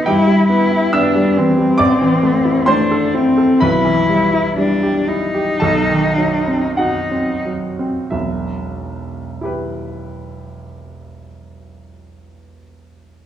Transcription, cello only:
0.06 0.48 E4 medium
0.49 0.95 E4 medium
0.93 1.39 D4 medium
1.37 2.69 C4 medium
2.67 3.16 D4 medium
3.14 3.62 C4 medium
3.60 4.57 E4 medium
4.58 5.10 D4 medium
5.08 6.77 D#4 medium
6.78 7.44 D#4 soft

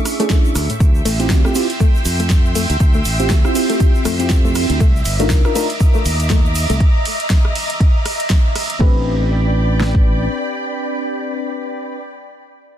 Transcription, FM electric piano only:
0.00 0.16 C#4 medium
0.00 0.17 D4 medium
0.00 0.17 E4 medium
0.00 0.17 G#4 medium
0.19 0.54 C#4 medium
0.19 0.54 D4 medium
0.19 0.54 E4 medium
0.19 0.54 G#4 medium
1.19 1.41 C4 medium
1.19 1.41 E4 medium
1.19 1.41 F4 medium
1.19 1.42 G4 loud
1.44 1.53 C4 medium
1.44 1.53 E4 medium
1.44 1.53 F4 medium
1.44 1.53 G4 loud
1.55 1.67 C4 loud
1.55 1.67 E4 medium
1.55 1.67 F4 medium
1.55 1.67 G4 loud
3.19 3.34 C4 medium
3.19 3.34 E4 medium
3.19 3.34 F4 medium
3.19 3.34 G4 medium
3.44 3.53 C4 medium
3.44 3.53 E4 medium
3.44 3.53 F4 medium
3.44 3.53 G4 medium
3.55 4.16 C4 medium
3.55 4.17 E4 medium
3.55 4.17 F4 medium
3.55 4.17 G4 medium
4.19 4.79 C4 medium
4.19 4.79 E4 medium
4.19 4.79 F4 medium
4.19 4.80 G4 medium
5.19 5.41 D4 medium
5.19 5.41 D#4 medium
5.19 5.41 F4 medium
5.19 5.42 A#4 loud
5.44 5.53 D4 medium
5.44 5.53 D#4 medium
5.44 5.53 F4 medium
5.44 5.53 A#4 loud
5.55 5.67 D4 loud
5.55 5.67 D#4 medium
5.55 5.67 F4 medium
5.55 5.67 A#4 loud
8.79 11.97 C4 medium
8.79 11.98 D4 medium
8.79 11.99 G4 medium
8.79 12.00 B4 loud

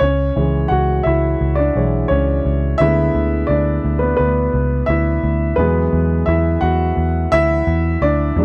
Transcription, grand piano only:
0.00 0.36 C#4 medium
0.00 0.66 C#5 medium
0.36 0.82 E3 medium
0.36 0.83 G#3 soft
0.36 0.83 C#4 medium
0.68 0.79 F#4 medium
0.68 0.76 F#5 medium
1.03 1.55 E4 medium
1.03 1.58 E5 medium
1.55 2.07 D4 medium
1.55 2.05 D5 medium
1.76 2.07 E3 soft
1.76 2.07 G#3 soft
1.76 2.07 C#5 medium
2.08 2.76 C#4 medium
2.08 2.75 C#5 medium
2.78 3.26 D3 medium
2.78 3.27 G#3 medium
2.78 3.27 B3 medium
2.78 3.46 E4 medium
2.78 3.51 E5 loud
3.47 3.99 D4 medium
3.47 4.02 D5 medium
3.99 4.18 B3 medium
3.99 4.15 B4 medium
4.17 4.85 B3 medium
4.17 4.84 B4 medium
4.86 5.38 E4 medium
4.86 5.36 E5 medium
5.56 6.05 E3 medium
5.56 6.05 F#3 soft
5.56 6.05 G#3 medium
5.56 6.25 B3 medium
5.56 6.29 B4 medium
6.26 6.61 E4 medium
6.26 6.63 E5 medium
6.61 7.98 F#4 medium
6.61 7.97 F#5 medium
7.32 7.99 E4 medium
7.32 7.98 E5 loud
8.02 8.37 D4 medium
8.02 8.44 D5 medium
8.37 8.44 F#3 medium
8.37 8.44 G#3 medium
8.37 8.44 D4 medium

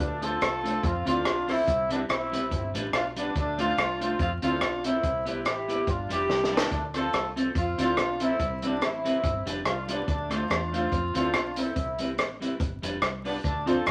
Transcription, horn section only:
0.00 0.22 A3 medium
0.00 0.22 D4 medium
0.23 0.83 F4 medium
0.23 0.84 A4 loud
0.85 1.07 C4 medium
0.85 1.06 F4 medium
1.08 1.46 D4 medium
1.08 1.46 F4 loud
1.49 1.88 C4 medium
1.49 1.88 E4 loud
1.92 2.00 B3 medium
1.92 2.00 D4 medium
2.10 2.71 C4 medium
2.10 2.71 E4 loud
2.95 3.05 D4 medium
2.95 3.05 F4 medium
3.18 3.35 B3 medium
3.18 3.35 D4 medium
3.37 3.58 A3 medium
3.37 3.58 D4 medium
3.60 3.98 D4 medium
3.60 3.98 F4 loud
4.02 4.19 D4 medium
4.02 4.19 F4 medium
4.21 4.31 C4 medium
4.21 4.31 F4 medium
4.43 4.82 D4 medium
4.43 4.82 F4 loud
4.86 5.26 C4 medium
4.86 5.26 E4 loud
5.27 5.45 C4 medium
5.27 5.45 E4 medium
5.46 5.88 E4 medium
5.46 5.88 G4 medium
5.89 6.11 D4 medium
5.89 6.11 F4 medium
6.12 6.50 E4 medium
6.12 6.51 G4 loud
6.54 6.71 B3 medium
6.54 6.71 D4 medium
6.73 6.83 A3 medium
6.73 6.83 D4 medium
6.95 7.28 F4 medium
6.95 7.28 A4 loud
7.58 7.78 C4 medium
7.58 7.78 F4 medium
7.81 8.19 D4 medium
7.81 8.19 F4 loud
8.23 8.61 C4 medium
8.23 8.61 E4 loud
8.65 8.83 B3 medium
8.65 8.83 D4 medium
8.84 9.48 C4 medium
8.84 9.48 E4 medium
9.67 9.88 D4 medium
9.67 9.88 F4 medium
9.90 10.09 B3 medium
9.90 10.08 D4 medium
10.09 10.30 A3 medium
10.09 10.30 D4 medium
10.32 10.74 D4 medium
10.32 10.73 F4 loud
10.74 11.13 C4 medium
10.74 11.13 F4 loud
11.16 11.55 D4 medium
11.16 11.55 F4 medium
11.58 12.00 C4 medium
11.58 11.99 E4 medium
13.26 13.35 B3 medium
13.26 13.34 D4 medium
13.45 13.67 A3 medium
13.45 13.66 D4 medium
13.67 13.91 F4 medium
13.67 13.91 A4 loud

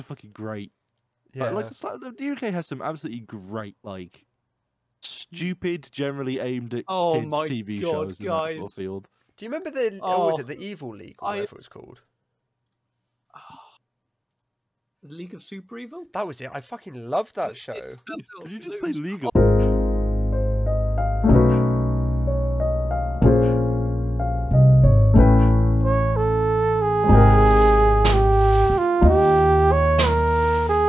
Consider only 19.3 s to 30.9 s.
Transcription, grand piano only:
19.35 21.29 G#3 soft
19.35 21.30 C4 soft
19.35 21.27 D#4 soft
19.35 21.30 F4 soft
19.35 21.30 A#4 soft
20.32 20.93 C5 soft
20.66 21.16 D#5 soft
20.98 21.47 F5 soft
21.24 23.19 A3 soft
21.24 23.21 C#4 soft
21.29 23.22 D#4 soft
21.29 23.23 F#4 soft
21.35 23.25 B4 soft
22.27 22.86 C#5 soft
22.60 23.09 D#5 soft
22.91 23.40 F5 soft
23.21 25.15 A#3 soft
23.21 25.14 C#4 soft
23.21 25.16 F4 soft
23.21 25.17 G#4 soft
23.26 25.17 C5 soft
24.19 24.79 F5 soft
24.53 25.02 D#5 soft
24.83 25.33 C#5 soft
25.14 27.08 A3 soft
25.14 27.09 C#4 soft
25.14 27.09 E4 soft
25.14 27.10 G5 soft
25.19 27.11 B4 soft
27.04 30.88 C3 soft
27.04 30.88 G#3 soft
27.09 29.00 D#4 soft
27.09 30.88 G5 soft
27.15 30.88 A#4 soft
29.01 30.88 D#4 soft
29.01 30.88 F4 soft
29.01 30.88 D#5 soft

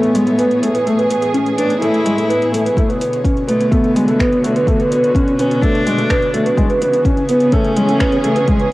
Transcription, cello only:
0.00 0.86 B3 loud
1.57 1.80 D4 medium
1.81 2.73 E4 loud
3.48 3.73 A3 medium
3.72 4.67 B3 loud
5.38 5.64 C#4 medium
5.62 6.58 D4 loud
7.29 7.53 B3 medium
7.52 8.48 C#4 loud

